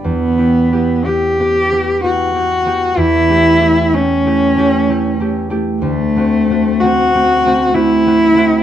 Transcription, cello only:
X:1
M:3/4
L:1/8
Q:1/4=63
K:Em
V:1 name="Cello"
B,2 G2 F2 | E2 ^C3 z | A,2 F2 E2 |]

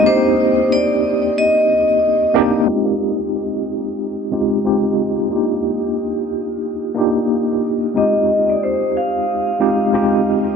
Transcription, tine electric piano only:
X:1
M:4/4
L:1/8
Q:"Swing 16ths" 1/4=91
K:Fdor
V:1 name="Tine electric piano"
[B,CDEG]4- [B,CDEG] z2 [B,CDEG] | [A,CEFG]4- [A,CEFG] [A,CEFG] [A,CEFG]2 | [B,DEFG]4- [B,DEFG] [B,DEFG]3 | [A,CEFG]4- [A,CEFG] [A,CEFG] [A,CEFG]2 |]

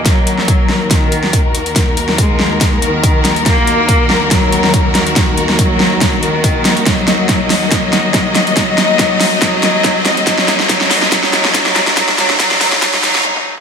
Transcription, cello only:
X:1
M:4/4
L:1/8
Q:"Swing 16ths" 1/4=141
K:Ebm
V:1 name="Cello" clef=bass
G,4 E,3 z | z2 A,3 E,3 | B,4 G,3 z | z2 G,3 E,3 |
G,4 G,4 | G,4 G,4 | G,2 G,2 G,2 G,2 | G, G, G, G, G, G, z2 |]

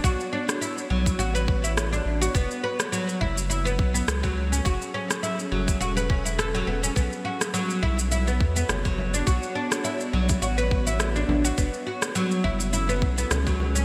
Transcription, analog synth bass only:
X:1
M:4/4
L:1/8
Q:"Swing 16ths" 1/4=104
K:Bdor
V:1 name="Analog synth bass" clef=bass
B,,, z2 B,,, A,,,3 A,,, | F,,, z2 F,,,2 B,,, C,,2 | F,,, z2 F,,, E,,,3 E,,, | B,,, z2 B,,,2 E,, F,,,2 |
B,,, z2 B,,, A,,,3 A,,, | F,,, z2 F,,,2 B,,, C,,2 |]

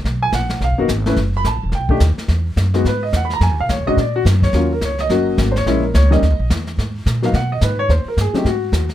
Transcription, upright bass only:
X:1
M:4/4
L:1/8
Q:"Swing" 1/4=214
K:Ebm
V:1 name="Upright bass" clef=bass
C,,2 B,,,2 (3C,, A,,, G,,, A,,,2 | G,,,2 (3=A,,, G,,, _F,,, =B,,,2 ^D,, z | =E,,2 ^F,,2 ^G,,2 E,,2 | (3F,, E,, C,, (3E,, C,, A,,, B,,2 G,,2 |
E,,2 D,,2 G,,,2 A,,,2 | B,,,2 D,,2 (3E,, D,, B,,, _F,,2 | [K:G#m] G,,2 A,,2 B,,2 G,,2 | D,, z =G,, z ^G,,2 D,,2 |]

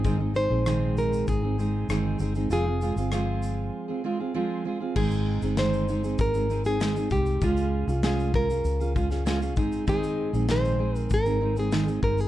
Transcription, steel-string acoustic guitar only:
X:1
M:4/4
L:1/16
Q:1/4=98
K:Ab
V:1 name="Steel-string acoustic guitar"
[A,,E,A,CEA] [A,CEA] [A,CEA] [A,CEA] [A,,E,A,CEA]4- [A,,E,A,CEA] [A,CEA] [A,CEA]2 [E,A,CEA]2 [A,CEA] [A,CEA] | [F,A,CFA] [CFA] [A,CFA] [CFA] [F,A,CFA]4- [F,A,CFA] [CFA] [A,CFA] [CFA] [F,A,CFA]2 [A,CFA] [CFA] | [A,,E,A,CEA]3 [A,CEA] [E,A,CEA]2 [A,CEA] [A,CEA]2 [A,CEA] [A,CEA] [A,CEA] [A,,E,A,CEA] [A,CEA] [A,CE]2 | [D,A,DFA]3 [DFA] [A,DFA]2 [A,DFA] [DFA]2 [DFA] [A,DFA] [DFA] [D,A,DFA] [DFA] [A,CEA]2 |
[A,,E,A,CEA]3 [A,CEA] [A,,E,A,CEA]2 [A,CEA]3 [A,CEA] [A,CEA] [A,CEA] [A,,E,A,CEA] [A,CEA] [A,CEA]2 |]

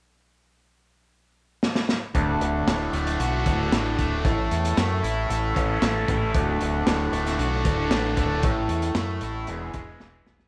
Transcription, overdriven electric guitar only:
X:1
M:4/4
L:1/8
Q:1/4=114
K:Dlyd
V:1 name="Overdriven electric guitar"
z8 | D,,2 A,, A, F D, A,, A, | A,,2 A, E A C A, E | D,,2 A,, A, F D, A,, A, |
A,,2 A, E E,, G, E, B, |]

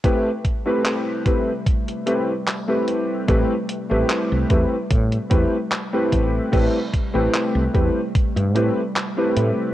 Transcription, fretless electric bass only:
X:1
M:4/4
L:1/16
Q:"Swing 16ths" 1/4=74
K:Am
V:1 name="Fretless electric bass" clef=bass
z16 | A,,, z2 A,,, z C,, E,, z A,, z E,, z3 A,,, z | A,,, z2 A,,, z C,, E,, z2 G,, A,, z3 A,, z |]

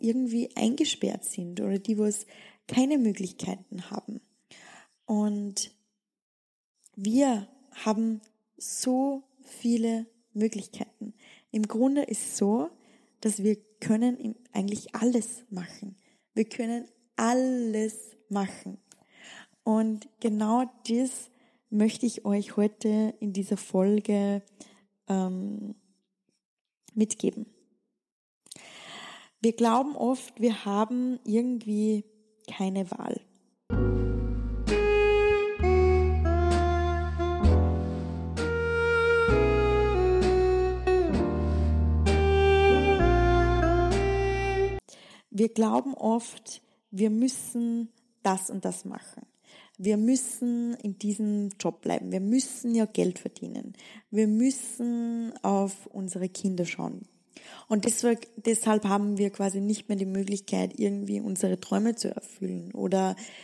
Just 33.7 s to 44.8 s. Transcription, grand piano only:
X:1
M:4/4
L:1/8
Q:"Swing" 1/4=65
K:Ablyd
V:1 name="Grand piano"
[_G,B,_C_D]8 | [^G,=B,D^F]4 [B,_D=E]4 | [G,B,DF]3 [B,CD]4- [B,CD] |]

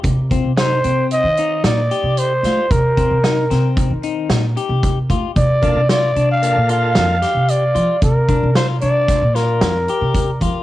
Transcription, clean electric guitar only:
X:1
M:5/4
L:1/8
Q:1/4=113
K:Cdor
V:1 name="Clean electric guitar"
z C E C2 E2 G2 F | z C E C2 E2 G2 F | z D F D2 F2 G2 F | z D F D2 F2 G2 F |]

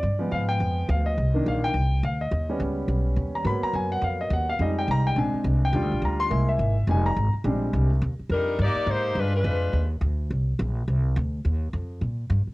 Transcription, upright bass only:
X:1
M:4/4
L:1/8
Q:"Swing" 1/4=210
K:Eb
V:1 name="Upright bass" clef=bass
G,,2 A,,2 F,,2 D,,2 | C,,2 B,,,2 C,,2 D,,2 | E,,2 _D,,2 _C,,2 E,,2 | A,, z _G,,2 F,,2 E,,2 |
F,,2 C,,2 B,,, z C,,2 | (3E,, D,, B,,, D,,2 C,,2 A,,,2 | F,,,2 A,,, z B,,,2 C,,2 | E,, z F,,2 G,, z A,,2 |
G,,2 F,,2 E,,2 D,,2 | C,,2 B,,,2 C,,2 D,,2 | E,,2 F,,2 B,,2 G,, z |]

